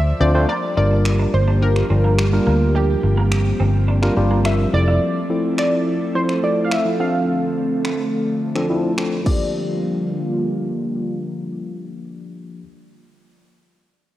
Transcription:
0.00 0.11 D2 medium
0.00 0.45 F3 medium
0.00 0.45 C5 medium
0.00 0.46 D5 medium
0.00 0.21 E5 medium
0.00 0.45 A5 loud
0.20 0.44 D2 medium
0.20 0.31 A3 medium
0.20 0.31 C4 medium
0.20 0.31 D4 medium
0.20 0.31 F4 medium
0.20 0.31 C5 loud
0.20 0.47 D5 medium
0.34 0.45 A3 loud
0.34 0.45 C4 medium
0.34 0.46 D4 medium
0.34 0.46 F4 medium
0.34 0.46 C5 loud
0.48 9.22 F3 medium
0.48 4.69 G3 medium
0.48 4.69 A#3 medium
0.48 0.59 A#3 medium
0.48 2.73 D4 medium
0.48 4.69 G4 medium
0.48 0.76 D5 medium
0.77 1.25 G1 medium
0.77 1.42 G3 medium
0.77 0.88 C4 medium
0.77 1.42 D4 medium
0.77 1.42 F4 medium
0.77 1.42 A#4 medium
0.77 1.35 D5 loud
0.91 muted clean electric guitar stroke soft
1.05 finger snap loud
1.19 1.30 D4 medium
1.34 1.81 G1 medium
1.34 1.63 C5 medium
1.34 muted clean electric guitar stroke soft
1.48 1.58 D4 medium
1.62 1.84 G3 medium
1.62 1.84 D4 medium
1.62 1.84 F4 medium
1.62 1.84 G4 medium
1.62 2.79 A#4 medium
1.62 muted clean electric guitar stroke soft
1.76 finger snap medium
1.90 2.38 G1 medium
1.90 2.23 G3 medium
1.90 2.01 C4 medium
1.90 2.23 D4 medium
1.90 2.23 F4 medium
1.90 2.23 A#4 medium
2.04 2.15 A#3 medium
2.18 finger snap loud
2.33 3.20 G3 medium
2.33 3.20 D4 medium
2.33 3.20 F4 medium
2.33 3.20 A#4 loud
2.47 2.94 D2 medium
2.47 2.57 A#3 medium
2.75 2.86 G3 medium
2.75 9.22 C4 medium
2.75 4.50 G4 medium
3.03 3.51 G1 medium
3.03 muted clean electric guitar stroke soft
3.17 3.28 A#3 medium
3.32 finger snap loud
3.60 4.08 G1 medium
3.60 3.71 C4 medium
3.88 3.99 D4 medium
4.02 4.13 G3 loud
4.02 4.13 D4 medium
4.02 4.13 F4 medium
4.02 4.13 A#4 loud
4.02 finger snap medium
4.16 4.64 G1 medium
4.16 4.38 G3 medium
4.16 4.38 D4 medium
4.16 4.38 F4 medium
4.16 4.39 G4 loud
4.16 muted clean electric guitar stroke soft
4.31 4.41 A#3 medium
4.45 4.67 G3 medium
4.45 4.67 D4 medium
4.45 4.56 D4 medium
4.45 4.67 F4 medium
4.45 4.67 A#4 medium
4.45 4.74 E5 loud
4.45 finger snap loud
4.73 4.97 F1 medium
4.73 5.18 F3 medium
4.73 6.97 A3 medium
4.73 5.18 C4 medium
4.73 5.19 E4 medium
4.73 6.97 E4 medium
4.73 9.22 A4 medium
4.73 5.19 A4 medium
4.73 5.54 D5 loud
4.73 muted clean electric guitar stroke soft
4.88 4.98 E4 medium
5.30 5.95 F3 medium
5.30 5.95 C4 medium
5.30 5.95 E4 medium
5.30 5.95 A4 medium
5.58 6.17 D5 loud
5.58 finger snap loud
6.15 6.36 F3 medium
6.15 6.37 C4 medium
6.15 6.37 E4 medium
6.15 6.37 A4 medium
6.15 6.44 C5 loud
6.29 finger snap medium
6.43 6.76 F3 medium
6.43 6.76 C4 medium
6.43 6.76 E4 medium
6.43 6.76 A4 medium
6.43 6.65 D5 loud
6.65 6.71 F5 medium
6.72 7.01 E5 medium
6.72 finger snap loud
6.85 6.98 F3 medium
6.85 6.98 C4 medium
6.85 7.00 E4 medium
6.85 6.99 A4 medium
6.99 9.24 D3 medium
6.99 7.90 F3 medium
6.99 9.24 A3 medium
6.99 7.90 C4 medium
6.99 7.90 D4 medium
6.99 7.90 A4 medium
6.99 8.94 F5 loud
7.85 finger snap loud
8.55 8.66 F3 medium
8.55 8.66 C4 medium
8.55 8.66 D4 medium
8.55 8.66 A4 loud
8.55 finger snap medium
8.70 8.91 F3 medium
8.70 8.91 C4 medium
8.70 8.91 D4 medium
8.70 8.92 E4 medium
8.98 9.19 F3 medium
8.98 9.20 C4 medium
8.98 9.20 D4 medium
8.98 9.20 A4 medium
8.98 finger snap loud
9.24 12.57 D3 medium
9.24 12.61 F3 medium
9.24 12.57 F3 medium
9.24 12.57 G3 medium
9.24 12.62 A#3 medium
9.24 12.57 A#3 medium
9.24 12.63 D4 medium
9.24 12.57 F4 medium
9.24 12.65 G4 medium
9.24 12.62 D5 medium
9.24 kick medium
9.24 crash medium

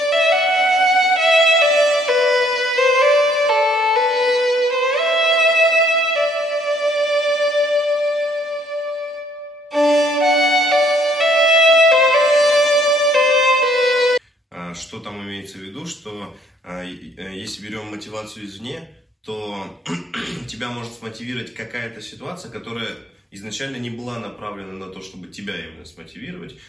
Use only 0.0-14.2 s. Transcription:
0.00 0.11 D5 medium
0.12 0.34 E5 medium
0.32 1.20 F#5 medium
1.19 1.63 E5 medium
1.62 2.08 D5 medium
2.09 2.78 B4 medium
2.78 3.01 C5 medium
3.02 3.49 D5 medium
3.49 3.96 A4 medium
3.96 4.73 B4 medium
4.73 5.00 C5 medium
4.97 6.14 E5 medium
6.15 9.15 D5 soft
9.73 10.19 D4 soft
9.73 10.20 D5 medium
10.24 10.72 F#5 medium
10.72 11.19 D5 medium
11.21 11.91 E5 medium
11.91 12.14 C5 medium
12.14 13.14 D5 medium
13.14 13.63 C5 medium
13.62 14.18 B4 medium

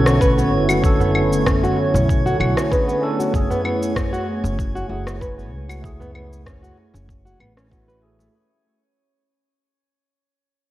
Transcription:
0.00 0.52 B1 medium
0.00 0.84 D3 medium
0.00 8.34 F#3 medium
0.00 8.34 A3 medium
0.00 8.33 B3 medium
0.00 0.82 C#4 medium
0.00 8.35 C#4 medium
0.00 8.34 E4 medium
0.00 0.20 F#4 medium
0.00 0.86 A4 medium
0.00 8.33 C#5 medium
0.00 8.35 C#5 medium
0.07 cross-stick medium
0.07 shaker medium
0.21 0.37 B4 medium
0.21 kick loud
0.21 shaker soft
0.37 0.52 B3 loud
0.37 darbuka ka soft
0.37 shaker soft
0.52 1.70 F#1 medium
0.69 0.99 F#4 medium
0.69 claves medium
0.69 shaker medium
0.82 2.53 D3 medium
0.82 2.52 C#4 medium
0.82 2.54 A4 loud
0.82 kick loud
0.82 shaker medium
1.00 1.13 B3 medium
1.00 darbuka dum medium
1.00 shaker soft
1.15 1.45 B3 medium
1.15 claves medium
1.33 shaker medium
1.46 1.61 C#4 medium
1.46 kick loud
1.46 cross-stick medium
1.46 darbuka dum medium
1.46 shaker medium
1.63 1.77 F#4 medium
1.63 darbuka ka soft
1.63 darbuka tek medium
1.63 shaker soft
1.76 darbuka ka medium
1.94 2.33 B1 medium
1.94 2.24 C#4 medium
1.94 darbuka tek medium
1.94 darbuka dum medium
1.94 shaker medium
2.09 kick loud
2.09 shaker medium
2.26 2.38 F#4 loud
2.26 shaker soft
2.40 2.51 B1 medium
2.40 2.70 F#4 medium
2.40 claves medium
2.57 cross-stick medium
2.57 darbuka tek medium
2.57 shaker medium
2.70 2.98 C#4 medium
2.70 2.99 D4 medium
2.70 2.99 G#4 medium
2.70 2.87 B4 medium
2.70 kick loud
2.70 shaker soft
2.88 3.02 B3 medium
2.88 shaker soft
3.01 3.29 C#4 medium
3.01 3.30 D4 medium
3.01 3.31 A4 medium
3.01 darbuka ka medium
3.19 3.34 F#4 medium
3.19 shaker medium
3.32 3.45 F#1 medium
3.32 4.85 A3 medium
3.32 4.86 E4 medium
3.32 kick loud
3.32 shaker medium
3.36 4.87 G#4 medium
3.50 3.63 B3 medium
3.50 darbuka dum loud
3.50 shaker soft
3.65 3.95 B3 medium
3.65 claves medium
3.83 shaker medium
3.96 4.11 C#4 medium
3.96 kick loud
3.96 cross-stick medium
3.96 darbuka dum medium
3.96 shaker medium
4.13 4.27 F#4 medium
4.13 shaker soft
4.44 4.83 F#1 medium
4.44 4.73 C#4 medium
4.44 darbuka tek medium
4.44 darbuka dum medium
4.44 shaker medium
4.59 kick loud
4.59 shaker medium
4.75 4.88 F#4 medium
4.75 darbuka ka soft
4.75 shaker soft
4.88 5.52 F#1 medium
4.88 5.79 A3 medium
4.88 5.80 E4 medium
4.88 5.20 F#4 medium
4.92 5.81 G#4 medium
5.07 cross-stick medium
5.07 shaker medium
5.21 5.37 B4 medium
5.21 kick loud
5.21 shaker soft
5.38 5.52 B3 loud
5.38 darbuka ka soft
5.38 shaker soft
5.52 6.70 C#2 medium
5.69 5.99 F#4 medium
5.69 claves medium
5.69 shaker medium
5.81 7.51 A3 medium
5.81 7.52 E4 medium
5.81 kick loud
5.81 shaker medium
5.86 7.54 G#4 medium
6.00 6.13 B3 medium
6.00 darbuka dum medium
6.00 shaker soft
6.15 6.45 B3 medium
6.15 darbuka ka soft
6.15 claves medium
6.33 shaker medium
6.46 6.61 C#4 medium
6.46 kick medium
6.46 cross-stick medium
6.46 darbuka dum medium
6.46 shaker medium
6.62 6.76 F#4 medium
6.62 darbuka ka soft
6.62 darbuka tek soft
6.62 shaker soft
6.77 darbuka ka medium
6.94 7.33 F#1 medium
6.94 7.24 C#4 medium
6.94 darbuka tek medium
6.94 darbuka dum medium
6.94 shaker medium
7.09 kick loud
7.09 shaker soft
7.25 7.38 F#4 medium
7.25 shaker soft
7.40 8.26 A1 medium
7.40 7.55 B3 medium
7.40 claves medium
7.57 7.70 C#4 medium
7.57 cross-stick medium
7.57 darbuka tek soft
7.57 shaker medium
7.70 7.98 A3 medium
7.70 7.86 B3 medium
7.70 7.99 E4 medium
7.70 7.99 F#4 medium
7.70 kick loud
7.70 shaker soft
7.88 8.01 B4 medium
7.88 shaker soft
8.01 8.30 A3 medium
8.01 8.30 E4 medium
8.01 8.31 G#4 medium
8.01 darbuka ka medium
8.19 8.27 A3 medium
8.19 darbuka tek medium
8.19 shaker medium

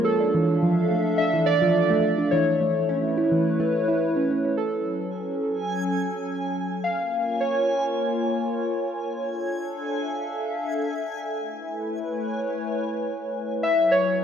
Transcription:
0.00 0.97 F4 medium
0.00 0.97 C#5 medium
0.04 2.32 D4 medium
0.04 1.22 A4 medium
0.20 0.33 D4 medium
0.27 3.23 A4 medium
0.27 2.32 F5 medium
0.33 0.42 E3 medium
0.33 3.23 E5 medium
0.63 0.75 F3 medium
0.91 0.98 A3 medium
1.18 1.32 D4 medium
1.18 1.48 E5 loud
1.33 1.41 E3 medium
1.46 2.34 D5 loud
1.62 1.74 F3 loud
1.90 1.97 A3 loud
2.18 2.31 D4 medium
2.31 2.40 E3 medium
2.31 4.59 A3 medium
2.31 3.97 C#5 medium
2.61 2.73 A3 medium
2.61 5.49 E4 medium
2.89 2.96 C#4 medium
2.89 5.49 B4 medium
2.97 5.46 C#5 medium
3.17 3.30 E4 medium
3.32 3.39 E3 medium
3.60 3.72 A3 loud
3.88 4.02 E4 medium
4.16 4.29 C#4 medium
4.31 4.44 C#4 medium
4.45 4.57 C#4 medium
4.57 6.85 F#3 medium
4.57 6.91 A4 medium
4.57 12.51 G#5 medium
4.68 7.76 C#4 medium
4.99 6.85 A4 medium
5.20 7.76 G#5 medium
6.84 9.12 A#3 medium
6.84 7.43 F5 loud
6.94 9.12 A#4 medium
7.07 10.02 F4 medium
7.07 10.02 C#5 medium
7.40 8.79 C#5 medium
9.12 11.38 D4 medium
9.17 12.29 A4 medium
9.79 12.29 E5 medium
10.02 11.38 F5 medium
11.38 13.64 A3 medium
11.47 14.23 E4 medium
11.51 14.23 B4 medium
11.83 14.23 C#5 medium
13.63 14.23 F#3 medium
13.63 13.93 E5 loud
13.89 14.23 C#5 loud
13.89 14.23 G#5 medium
13.94 14.23 C#4 medium
14.12 14.23 A4 medium

